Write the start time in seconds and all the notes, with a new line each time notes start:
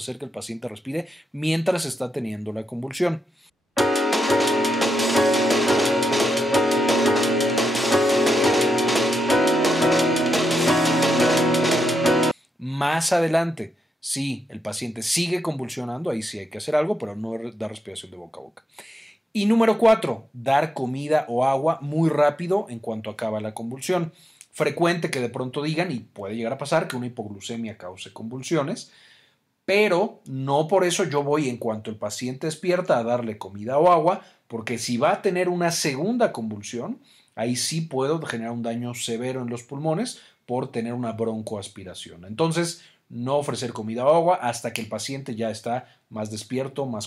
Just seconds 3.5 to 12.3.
3.77 A#3 C#4 D#4 F#4 G#4 A#4 C#5, closed hi-hat, ride
3.95 closed hi-hat, ride
4.13 snare, closed hi-hat, ride
4.22 snare
4.28 C#4 D#4 F#4 G#4 A#4, closed hi-hat, ride
4.39 snare
4.47 closed hi-hat, ride
4.65 closed hi-hat, ride
4.74 ride
4.81 snare, closed hi-hat, ride
4.99 snare, closed hi-hat, open hi-hat
5.08 snare
5.14 C#4 D#4 F#4 G#4 C#5, closed hi-hat, ride
5.25 ride
5.34 snare, closed hi-hat, ride
5.50 snare, closed hi-hat, ride
5.60 snare
5.66 C#4 D#4 F#4 G#4 A#4, snare, closed hi-hat, ride
5.77 snare
5.85 closed hi-hat, ride
6.03 closed hi-hat, ride
6.11 snare
6.20 snare, closed hi-hat, ride
6.37 closed hi-hat, ride
6.53 C#4 D#4 F#4 G#4 A#4, closed hi-hat, ride
6.71 closed hi-hat, ride
6.88 snare, closed hi-hat, ride
6.98 snare
7.04 C#4 D#4 F#4 G#4 A#4, closed hi-hat, ride
7.15 snare
7.23 closed hi-hat, ride
7.40 closed hi-hat, ride
7.50 ride
7.58 snare, closed hi-hat, ride
7.75 snare, closed hi-hat, open hi-hat
7.83 snare
7.91 C#4 D#4 F#4 G#4 C#5, closed hi-hat, ride
8.00 ride
8.09 snare, closed hi-hat, ride
8.26 snare, closed hi-hat, ride
8.36 snare
8.42 C#4 D#4 F#4 G#4 A#4, snare, closed hi-hat, ride
8.53 snare
8.61 closed hi-hat, ride
8.78 closed hi-hat, ride
8.87 snare
8.95 snare, closed hi-hat, ride
9.13 closed hi-hat, ride
9.28 E3 B3 C#4 D#4 E4 F#4 B4 C#5 D#5, closed hi-hat, ride
9.47 closed hi-hat, ride
9.65 snare, closed hi-hat, ride
9.74 snare
9.80 C#4 D#4 E4 F#4 B4, closed hi-hat, ride
9.91 snare
9.99 closed hi-hat, ride
10.16 closed hi-hat, ride
10.26 ride
10.33 snare, closed hi-hat, ride
10.50 snare, closed hi-hat, open hi-hat
10.60 snare
10.66 C#4 D#4 E4 F#4 C#5, closed hi-hat, ride
10.77 ride
10.85 snare, closed hi-hat, ride
11.02 snare, closed hi-hat, ride
11.11 snare
11.18 C#4 D#4 E4 F#4 B4, snare, closed hi-hat, ride
11.28 snare
11.37 closed hi-hat, ride
11.54 closed hi-hat, ride
11.63 snare
11.71 snare, closed hi-hat, ride
11.89 closed hi-hat, ride
12.04 C#4 D#4 E4 F#4 B4, closed hi-hat, ride
12.23 closed hi-hat, ride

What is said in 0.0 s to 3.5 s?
hacer que el paciente respire mientras está teniendo la convulsión.